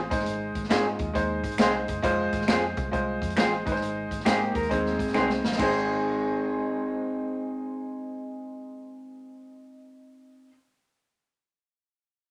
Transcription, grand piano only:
Already playing: G#4
0.10 G#3 D#4 C5
0.69 G#3 D#4 F4
1.13 G#3 D#4 C5
1.58 G#3 D#4 C5
2.02 G#3 F4 C5
2.47 G#3 F4 C5
2.91 G#3 F4 C5
3.36 G#3 F4 C5
3.65 G#3 D#4 B4
3.72 C5
4.25 G#3 D#4 C5
4.69 G#3 D#4 C5
5.14 G#3 D#4 B4
5.21 C5
5.55 G#3 D#4
5.62 C5

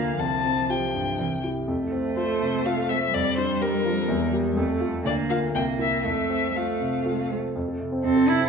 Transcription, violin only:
Already playing: F5
0.20 A5
0.70 G5
2.18 C5
2.66 F5
2.89 E5
3.14 D5
3.37 C5
3.62 A#4
5.06 D5
5.30 F5
5.55 G5
5.81 E5
6.05 E5
6.56 F5
8.05 A4

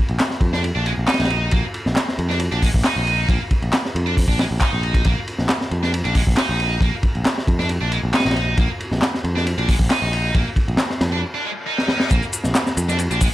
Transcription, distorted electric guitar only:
0.53 D4
0.75 D4
0.85 G#3
1.07 D#4
1.20 D#4
1.52 A#3
2.30 D4
2.52 D4
2.63 G#3
2.85 D#4
2.97 D#4
3.29 A#3
4.07 D4
4.29 D4
4.39 G#3
4.61 D#4
4.73 D#4
5.05 A#3
5.83 D4
6.05 D4
6.15 G#3
6.38 D#4
6.49 D#4
6.82 A#3
7.60 D4
7.81 D4
7.92 G#3
8.14 D#4
8.26 D#4
8.58 A#3
9.36 D4
9.58 D4
9.68 G#3
9.91 D#4
10.02 D#4
10.35 A#3
11.12 D4
11.34 D4
11.45 G#3
11.66 D#4
11.78 D#4
12.11 A#3
12.89 D4
13.11 D4
13.21 G#3

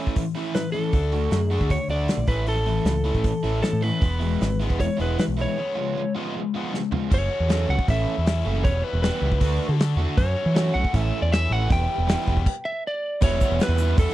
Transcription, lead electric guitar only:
0.55 B4
0.72 A4
1.40 G#4
1.71 C#5
1.90 D5
2.28 B4
2.48 A4
3.63 A4
3.82 B4
4.80 C#5
5.01 B4
5.19 B4
5.41 C#5
7.14 C#5
7.70 F#5
7.90 E5
8.64 C#5
8.84 B4
9.03 B4
10.17 C#5
10.74 F#5
10.96 E5
11.22 D5
11.32 E5
11.52 F#5
11.72 G5
12.65 E5
12.87 D5
13.23 C#5
13.63 B4
13.99 A4

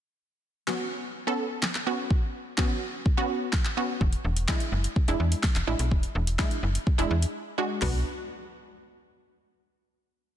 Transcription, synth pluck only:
0.67 B3 C#4 F#4
1.27 B3 C#4 A4
1.87 B3 C#4 F#4
2.58 B3 C#4 F#4
3.17 B3 C#4 F#4
3.77 B3 C#4 F#4
4.49 G#3 D4 E4
5.08 G#3 D4 E4
5.67 G#3 D4 E4
6.39 G#3 D4 E4
6.98 G#3 D4 E4
7.58 G#3 D4 F#4
7.82 B3 D4 F#4

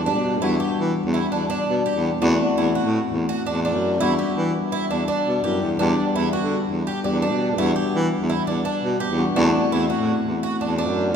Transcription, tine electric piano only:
0.08 G3 B3 D4 G4
0.43 G3 B3 D4 F#4
2.22 A3 C4 E4 F#4
4.01 G3 B3 D4 F#4
5.45 G3 B3 D4 E4
5.81 G3 B3 D4 G4
7.05 G3 B3 D4 G4
7.59 G3 B3 D4 F#4
9.19 G3 B3 D4 F#4
9.36 A3 C4 E4 F#4

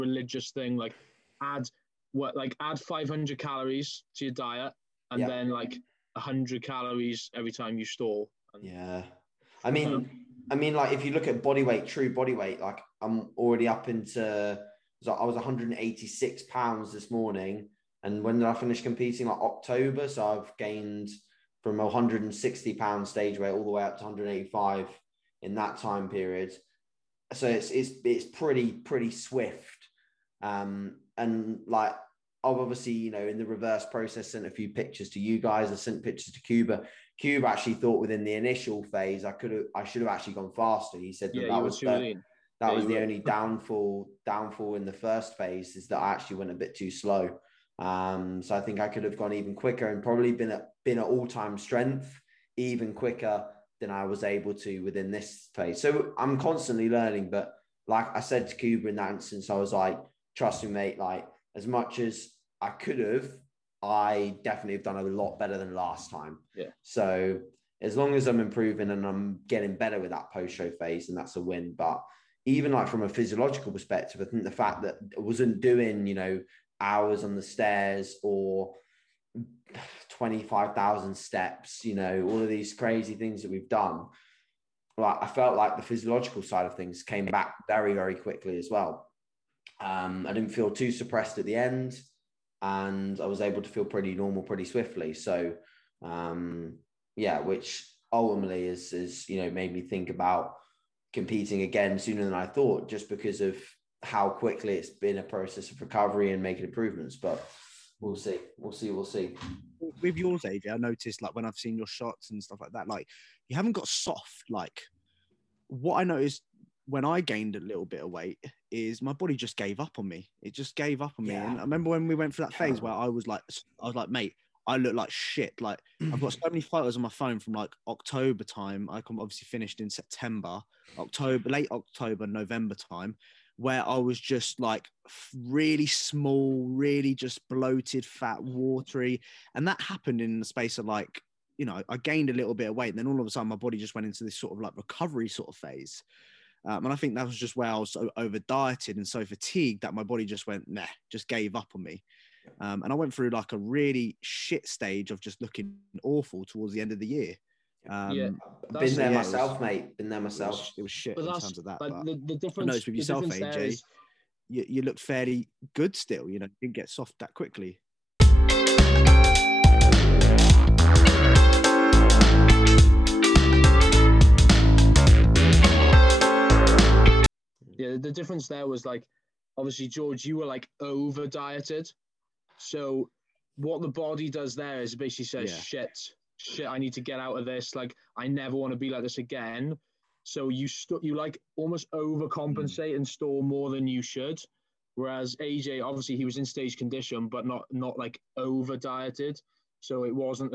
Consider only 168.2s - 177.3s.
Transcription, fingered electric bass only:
Already playing: A1
168.79 C#2
170.67 A1
172.50 A1
173.35 C#2
173.93 A1
174.49 A1
174.95 C#2
175.24 A1
177.07 A1

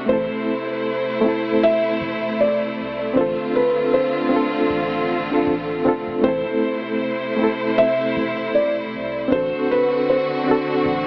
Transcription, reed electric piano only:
0.06 A3 C4
0.10 E4 A4
1.21 A3 C4
1.26 E4 A4
3.13 C4 D4
3.18 F4 A4
4.29 C4 D4
4.33 F4 A4
5.30 C4 D4 F4 A4
5.85 C4 D4 F4 A4
6.21 A3 C4
6.26 E4 A4
7.37 A3 C4
7.41 E4 A4
9.28 C4 D4
9.33 F#4 A4
10.44 C4 D4
10.48 F#4 A4

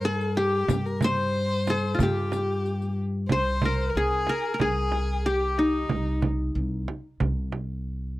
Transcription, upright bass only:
Already playing: G2
0.69 G2
1.99 G2
3.30 C2
3.95 C2
4.59 C2
5.90 C2
6.55 C2
7.21 C2

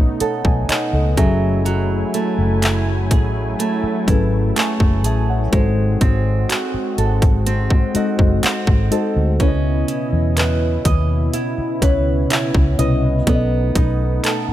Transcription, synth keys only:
0.21 C#5 F#5
0.45 D#5 G#5
0.69 C#5 D#5 F#5
0.94 A4 D#5
1.17 F#3 C#4 G#4 A4 E5 G#5
4.07 F#3 C#4 G#4 A4 B4
4.57 G#5 C#6
5.05 E5 A5
5.29 C#5 F#5
5.52 G#3 D#4 F#4 A4 C5
7.94 G#3 D#4 F#4 A4 D#5
8.43 F#5
8.91 G#3 D#4 F#4 A4 C5 D#5
9.39 C#3 C#4 E4 B4 C#5
9.48 D#5
11.81 C#3 C#4 E4 B4 C#5
12.78 B2 C#4 E4 B4 D#5
13.26 B2 B3 C#4 A4 D5
13.35 D#5

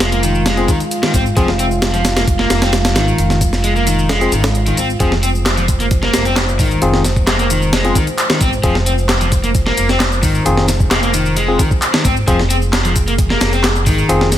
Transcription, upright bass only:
Already playing: F1
1.14 G#1
1.37 F1
2.50 F1
2.95 G#1
3.18 F1
4.32 G#1
4.78 G#1
5.00 F1
6.14 F1
6.59 G#1
6.82 F1
8.41 G#1
8.64 F1
9.78 F1
10.23 G#1
10.46 F1
12.05 G#1
12.28 F1
13.41 F1
13.87 G#1
14.09 F1

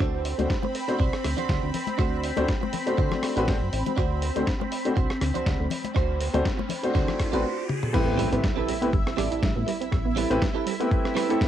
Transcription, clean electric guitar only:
0.00 D4 F#4 C5
0.63 muted clean electric guitar stroke
0.74 muted clean electric guitar stroke
0.99 D4 F#4 C5
1.23 muted clean electric guitar stroke
1.37 D4 F#4 C5
1.98 D4 F#4 C5
2.61 muted clean electric guitar stroke
2.73 muted clean electric guitar stroke
2.97 D4 F#4 C5
3.22 muted clean electric guitar stroke
3.36 D4 F#4 C5
3.96 D4 F#4 C5
4.60 muted clean electric guitar stroke
4.71 muted clean electric guitar stroke
4.96 D4 F#4 C5
5.21 muted clean electric guitar stroke
5.34 D4 F#4 C5
5.95 D4 F#4 C5
6.57 muted clean electric guitar stroke
6.69 muted clean electric guitar stroke
6.94 D4 F#4 C5
7.19 muted clean electric guitar stroke
7.32 D4 F#4 C5
8.18 C4 G4 A4 B4
8.43 muted clean electric guitar stroke
8.56 C4 G4 A4 B4
8.92 muted clean electric guitar stroke
9.17 C4 G4 A4 D5
9.67 muted clean electric guitar stroke
9.80 muted clean electric guitar stroke
10.16 C4 G4 A4 B4
10.54 C4 G4 A4 B4
10.90 muted clean electric guitar stroke
11.15 C4 G4 A4 B4

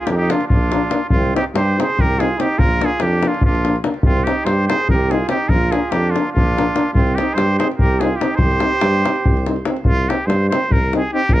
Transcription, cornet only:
0.06 G4
0.11 G4
0.17 G4
0.31 F4
0.48 F4
1.09 F4
1.36 G4
1.57 C5
1.81 C5
2.01 A#4
2.20 G#4
2.41 G4
2.59 A#4
2.85 G#4
3.02 G4
3.28 F4
3.45 F4
4.04 F4
4.24 G4
4.45 C5
4.68 C5
4.90 A#4
5.11 G#4
5.29 G4
5.49 A#4
5.71 G#4
5.91 G4
6.10 F4
6.32 F4
6.93 F4
7.15 G4
7.34 C5
7.59 C5
7.79 A#4
8.00 G#4
8.16 G4
8.36 C5
9.87 F4
10.09 G4
10.26 C5
10.49 C5
10.72 A#4
10.96 G#4
11.13 G4
11.33 A#4

